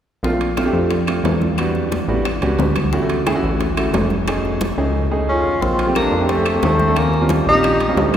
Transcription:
0.23 analog synth bass A#1, grand piano A3 C4 D4 F4, high bongo, high conga
0.32 grand piano A3 C4 D4 F4
0.41 high bongo, high conga, high timbale
0.57 grand piano A3 C4 D4 F4, high bongo, high conga, high timbale, low timbale, claves
0.65 grand piano A3 C4 D4 G4
0.73 analog synth bass F2, high conga
0.91 high bongo, high conga, high timbale
1.07 grand piano A3 C4 D4 F4, high bongo, high conga, high timbale, claves
1.24 analog synth bass E2, high bongo, low bongo, high conga, high timbale, low timbale
1.41 high bongo, high conga
1.58 grand piano G3 B3 D4 F#4, high bongo, high conga, high timbale, claves
1.75 high bongo, high conga
1.92 high bongo, high conga, high timbale, low timbale
2.08 analog synth bass A1, grand piano G3 B3 D4 F#4
2.25 high bongo, high conga, high timbale, claves
2.42 analog synth bass C#2, grand piano G3 B3 C#4 F#4, high bongo, high conga, high timbale
2.58 analog synth bass D2, high bongo, low bongo, high conga, low timbale
2.76 high bongo, high conga, high timbale, claves
2.93 grand piano A3 C#4 E4 F#4, high bongo, high conga
3.02 grand piano A3 C#4 E4 F#4
3.10 high bongo, high conga, high timbale
3.27 grand piano A3 C#4 E4 G#4, high bongo, high conga, high timbale, low timbale, claves
3.35 grand piano A3 C#4 E4 F#4
3.43 analog synth bass A1, high conga
3.60 high bongo, high conga, high timbale
3.77 grand piano A3 C#4 E4 F#4, high bongo, high conga, high timbale, claves
3.93 analog synth bass F1, high bongo, low bongo, high conga, high timbale, low timbale
4.10 high bongo, high conga
4.27 grand piano A3 C#4 D#4 G#4, high bongo, high conga, high timbale, claves
4.44 high bongo, high conga
4.61 high bongo, high conga, high timbale, low timbale
4.78 analog synth bass C#2, grand piano A3 C#4 D#4 G#4
5.11 grand piano A3 C#4 D#4 G#4
5.29 tenor saxophone C#4, flute F4
5.62 analog synth bass A#1, tenor saxophone C4, flute F4, high bongo, high conga
5.79 high bongo, high conga, high timbale
5.87 grand piano A3 C4 D4 G4
5.95 tenor saxophone A#3, flute D4, high bongo, high conga, high timbale, low timbale, claves
6.12 analog synth bass F2, high conga
6.21 grand piano A3 C4 D4 G4
6.29 tenor saxophone A3, flute C4, high bongo, high conga, high timbale
6.46 high bongo, high conga, high timbale, claves
6.54 grand piano A3 C4 D4 G4
6.62 analog synth bass D#2, tenor saxophone A3, flute C4, high bongo, low bongo, high conga, high timbale, low timbale
6.79 high bongo, high conga
6.88 grand piano A3 C4 D4 A4
6.96 tenor saxophone A#3, flute C#4, high bongo, high conga, high timbale, claves
7.13 high bongo, high conga
7.21 grand piano G3 C4 C#4 F4
7.29 high bongo, high conga, high timbale, low timbale
7.46 analog synth bass A#1, tenor saxophone D#4, flute G4
7.55 grand piano G3 C4 C#4 F4
7.63 high bongo, high conga, high timbale, claves
7.80 high bongo, high conga, high timbale
7.88 grand piano G3 C4 C#4 F4
7.96 analog synth bass D2, high bongo, low bongo, high conga, low timbale

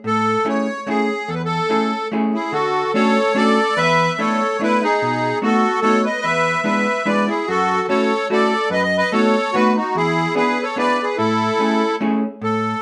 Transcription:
0.04 hollow-body jazz guitar A2, accordion A4
0.45 hollow-body jazz guitar A3 C#4 E4 G#4
0.49 accordion C#5
0.87 hollow-body jazz guitar A3 C#4 E4 G#4, accordion G#4
1.28 hollow-body jazz guitar E2, accordion A4
1.35 accordion B4
1.45 accordion A4
1.69 hollow-body jazz guitar A3 C#4 E4 G#4
2.12 hollow-body jazz guitar A3 C#4 E4 G#4
2.34 accordion E4 G#4
2.52 hollow-body jazz guitar D3, accordion F#4 A4
2.94 hollow-body jazz guitar A3 C#4 D4 F#4, accordion A4 C#5
3.35 hollow-body jazz guitar A3 C#4 D4 F#4, accordion A4 D5
3.77 hollow-body jazz guitar E2, accordion B4 E5
4.18 hollow-body jazz guitar A3 B3 D4 E4, accordion A4 C#5
4.59 hollow-body jazz guitar A3 B3 D4 E4, accordion E4
4.64 accordion B4
4.83 accordion D#4 G#4
5.02 hollow-body jazz guitar B2
5.42 hollow-body jazz guitar A3 B3 D#4 F#4, accordion F#4 A4
5.81 hollow-body jazz guitar A3 B3 D#4 F#4, accordion A4 C#5
6.04 accordion B4 D#5
6.21 hollow-body jazz guitar E2, accordion B4 E5
6.64 hollow-body jazz guitar G#3 B3 D4 E4, accordion B4 E5
7.05 hollow-body jazz guitar G#3 B3 D4 E4, accordion B4 D5
7.27 accordion E4 G#4
7.48 hollow-body jazz guitar F#2, accordion F#4 A4
7.88 hollow-body jazz guitar A3 C#4 E4 F#4, accordion A4 C#5
8.30 hollow-body jazz guitar A3 C#4 E4 F#4, accordion A4 D5
8.70 hollow-body jazz guitar F#2, accordion B4 D#5
8.83 accordion D#5
8.97 accordion B4 D#5
9.12 hollow-body jazz guitar A3 B3 D#4 F#4, accordion A4 C#5
9.53 hollow-body jazz guitar A3 B3 D#4 F#4, accordion F#4 B4
9.76 accordion D#4 F#4
9.95 hollow-body jazz guitar E2, accordion E4 G#4
10.35 hollow-body jazz guitar B3 D4 E4 G#4, accordion G#4 B4
10.62 accordion A4 C#5
10.76 hollow-body jazz guitar B3 D4 E4 G#4, accordion B4 D5
11.03 accordion G#4 B4
11.17 hollow-body jazz guitar A2, accordion E4 A4
11.60 hollow-body jazz guitar A3 C#4 E4 G#4
12.01 hollow-body jazz guitar A3 C#4 E4 G#4
12.41 hollow-body jazz guitar A2, accordion A4

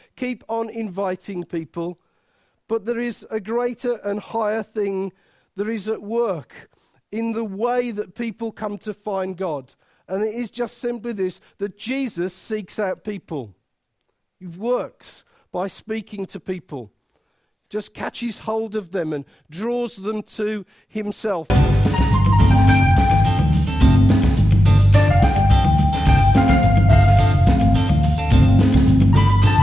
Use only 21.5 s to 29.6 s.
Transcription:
21.55 fingered electric bass G1, clean electric guitar C3 F3 D4 A4, muted clean electric guitar stroke, kick, closed hi-hat, low conga, shekere
21.69 muted clean electric guitar stroke, snare, shekere
21.83 muted clean electric guitar stroke, snare, closed hi-hat, high conga, shekere
21.94 tine electric piano A#5, shekere
21.98 clean electric guitar F3, kick, snare, closed hi-hat, high conga
22.10 fingered electric bass G1, tine electric piano C6, closed hi-hat, high conga, shekere
22.26 clean electric guitar E3, high conga, shekere
22.33 tine electric piano A#5
22.38 tine electric piano F3 A3 C4, clean electric guitar F3 C4 D4 A4, kick, open hi-hat, low conga, shekere
22.51 tine electric piano G5, muted clean electric guitar stroke, shekere
22.57 snare
22.67 clean electric guitar D3 F3 C4 D4 A4, tine electric piano G5, closed hi-hat, shekere
22.81 fingered electric bass F1, muted clean electric guitar stroke, shekere
22.96 muted clean electric guitar stroke, kick, snare, closed hi-hat, high conga, shekere
23.10 fingered electric bass G1, clean electric guitar E3, muted clean electric guitar stroke, snare, closed hi-hat, shekere
23.24 clean electric guitar F3 C4 D4 A4, closed hi-hat, shekere
23.39 fingered electric bass D2, clean electric guitar E3, muted clean electric guitar stroke, high conga, shekere
23.53 muted clean electric guitar stroke, open hi-hat, high conga, shekere
23.67 clean electric guitar C4 D4 A4, muted fingered electric bass stroke, closed hi-hat, shekere
23.81 fingered electric bass G1, clean electric guitar C3 F3 C4 D4 A4, tine electric piano F3 A3 C4, kick, closed hi-hat, low conga, shekere
23.95 muted clean electric guitar stroke, shekere
24.09 muted clean electric guitar stroke, snare, closed hi-hat, high conga, shekere
24.22 clean electric guitar F3, kick, snare, closed hi-hat, low conga, shekere
24.37 fingered electric bass G1, closed hi-hat, high conga, shekere
24.51 clean electric guitar E3, high conga, shekere
24.65 clean electric guitar F3 C4 D4 A4, closed hi-hat, low conga, shekere
24.79 muted clean electric guitar stroke, closed hi-hat, shekere
24.93 clean electric guitar D3 F3 C4 D4 A4, tine electric piano D5, snare, closed hi-hat, shekere
25.08 fingered electric bass F1, tine electric piano F5, muted clean electric guitar stroke, shekere
25.19 tine electric piano F#5, muted clean electric guitar stroke, kick, closed hi-hat, high conga, shekere
25.24 tine electric piano G5, snare
25.36 fingered electric bass G1, clean electric guitar G3, muted clean electric guitar stroke, closed hi-hat, shekere
25.49 clean electric guitar F3 C4 D4 A4, kick, closed hi-hat, shekere
25.64 fingered electric bass D2, clean electric guitar E3, muted clean electric guitar stroke, high conga, shekere
25.78 muted clean electric guitar stroke, closed hi-hat, high conga, shekere
25.93 clean electric guitar C4 D4 A4, muted fingered electric bass stroke, snare, closed hi-hat, shekere
26.06 fingered electric bass G1, clean electric guitar C3 F3 C4 D4 A4, tine electric piano G5, kick, closed hi-hat, low conga, shekere
26.20 muted clean electric guitar stroke, shekere
26.34 tine electric piano F3 A3 C4 F5, muted clean electric guitar stroke, snare, closed hi-hat, high conga, shekere
26.49 clean electric guitar F3, tine electric piano F5, kick, snare, closed hi-hat, low conga, shekere
26.63 fingered electric bass G1, closed hi-hat, shekere
26.77 clean electric guitar E3, high conga, shekere
26.89 clean electric guitar F3 C4 A4, tine electric piano E5 F5, muted clean electric guitar stroke, kick, open hi-hat, low conga, shekere
27.04 muted clean electric guitar stroke, snare, shekere
27.19 clean electric guitar D3 F3 C4 D4 A4, closed hi-hat, shekere
27.33 fingered electric bass F1, muted clean electric guitar stroke, shekere
27.47 tine electric piano F3 A3 C4, muted clean electric guitar stroke, kick, snare, closed hi-hat, high conga, shekere
27.61 fingered electric bass G1, clean electric guitar E3, muted clean electric guitar stroke, closed hi-hat, shekere
27.75 clean electric guitar F3 C4 D4 A4, closed hi-hat, shekere
27.89 fingered electric bass D2, clean electric guitar E3, muted clean electric guitar stroke, high conga, shekere
28.03 muted clean electric guitar stroke, open hi-hat, shekere
28.18 clean electric guitar C4 D4 A4, muted fingered electric bass stroke, closed hi-hat, shekere
28.31 fingered electric bass G1, clean electric guitar C3 F3 C4 D4 A4, tine electric piano F3 A3 C4, kick, closed hi-hat, low conga, shekere
28.45 muted clean electric guitar stroke, shekere
28.59 muted clean electric guitar stroke, snare, closed hi-hat, high conga, shekere
28.74 clean electric guitar F3, kick, snare, closed hi-hat, high conga, low conga, shekere
28.87 fingered electric bass G1, closed hi-hat, high conga, shekere
29.01 clean electric guitar E3, high conga, shekere
29.13 clean electric guitar F3 D4 A4, tine electric piano A#5, muted clean electric guitar stroke, closed hi-hat, low conga, shekere
29.17 tine electric piano B5
29.29 muted clean electric guitar stroke, closed hi-hat, shekere
29.42 clean electric guitar D3 F3 C4 A4, muted clean electric guitar stroke, snare, closed hi-hat, shekere
29.47 tine electric piano A5
29.57 fingered electric bass F1, muted clean electric guitar stroke, shekere

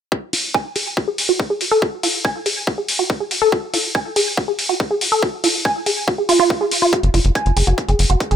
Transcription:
0.12 synth arpeggio sound F#4, kick
0.33 synth arpeggio sound F4, open hi-hat
0.54 synth arpeggio sound G#5, kick
0.76 synth arpeggio sound G#4, open hi-hat
0.97 synth arpeggio sound F#4, kick
1.08 synth arpeggio sound G#4
1.18 open hi-hat
1.29 synth arpeggio sound F#4
1.40 kick
1.50 synth arpeggio sound G#4
1.61 open hi-hat
1.71 synth arpeggio sound A4
1.82 synth arpeggio sound F#4, kick
2.03 synth arpeggio sound F4, open hi-hat
2.25 synth arpeggio sound G#5, kick
2.46 synth arpeggio sound G#4, open hi-hat
2.67 synth arpeggio sound F#4, kick
2.78 synth arpeggio sound G#4
2.88 open hi-hat
2.99 synth arpeggio sound F#4
3.10 kick
3.20 synth arpeggio sound G#4
3.31 open hi-hat
3.42 synth arpeggio sound A4
3.52 synth arpeggio sound F#4, kick
3.74 synth arpeggio sound F4, open hi-hat
3.95 synth arpeggio sound G#5, kick
4.16 synth arpeggio sound G#4, open hi-hat
4.37 synth arpeggio sound F#4, kick
4.48 synth arpeggio sound G#4
4.59 open hi-hat
4.69 synth arpeggio sound F#4
4.80 kick
4.91 synth arpeggio sound G#4
5.01 open hi-hat
5.12 synth arpeggio sound A4
5.23 synth arpeggio sound F#4, kick
5.44 synth arpeggio sound F4, open hi-hat
5.65 synth arpeggio sound G#5, kick
5.86 synth arpeggio sound G#4, open hi-hat
6.08 synth arpeggio sound F#4, kick
6.18 synth arpeggio sound G#4
6.29 synth arpeggio sound F4, open hi-hat
6.40 synth arpeggio sound F4
6.50 kick
6.61 synth arpeggio sound G#4
6.71 open hi-hat
6.82 synth arpeggio sound F4
6.93 synth arpeggio sound F#4, kick, closed hi-hat
7.03 analog synth bass F#1, closed hi-hat
7.14 analog synth bass F#1, synth arpeggio sound F4, open hi-hat
7.25 analog synth bass F#1, closed hi-hat
7.35 synth arpeggio sound G#5, kick, closed hi-hat
7.46 analog synth bass F#1, closed hi-hat
7.57 analog synth bass F#1, synth arpeggio sound G#4, open hi-hat
7.67 analog synth bass F#1, synth arpeggio sound F#4, closed hi-hat
7.78 kick, closed hi-hat
7.88 analog synth bass F#1, synth arpeggio sound G#4, closed hi-hat
7.99 analog synth bass F#1, open hi-hat
8.10 analog synth bass F#1, synth arpeggio sound F#4, closed hi-hat
8.20 kick, closed hi-hat
8.31 analog synth bass F#1, synth arpeggio sound G#4, closed hi-hat

